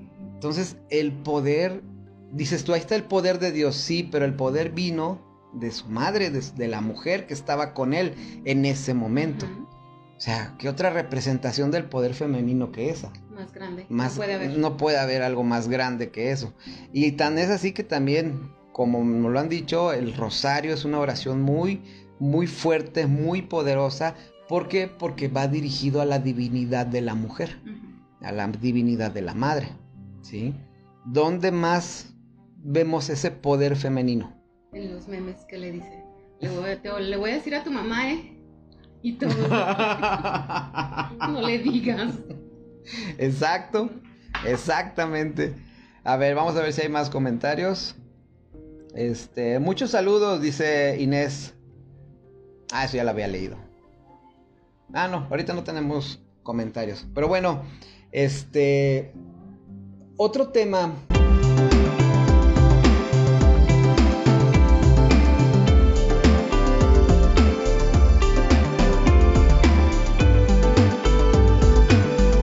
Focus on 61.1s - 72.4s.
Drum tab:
HH |x-oxxxoxxxoxx-ox|x-oxxxoxxxoxxxox|x-oxxxoxxxoxx-ox|x-oxxxoxxxoxx-ox|
SD |----o-------o---|----o-o-----o---|----o-------o---|----o-o-----o---|
BD |o-------o-o-----|o-------o-o-----|o-------o-o-----|o-------o-o-----|

HH |x-oxxxoxxxoxx-ox|
SD |----o-------o---|
BD |o-------o-o-----|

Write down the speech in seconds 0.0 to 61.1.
Entonces, el poder, dices tú, ahí está el poder de Dios, sí, pero el poder vino de su madre, de la mujer que estaba con él en ese momento. O sea, ¿qué otra representación del poder femenino que esa? Más grande. Más, no puede haber. no puede haber algo más grande que eso. Y tan es así que también, como nos lo han dicho, el rosario es una oración muy, muy fuerte, muy poderosa. ¿Por qué? Porque va dirigido a la divinidad de la mujer, a la divinidad de la madre. ¿Sí? ¿Dónde más vemos ese poder femenino? En los memes que le dice. Le voy, a- te- le voy a decir a tu mamá, ¿eh? Y todo. no le digas. Exacto, exactamente. A ver, vamos a ver si hay más comentarios. Este, muchos saludos, dice Inés. Ah, eso ya lo había leído. Ah, no, ahorita no tenemos comentarios. Pero bueno, este. Otro tema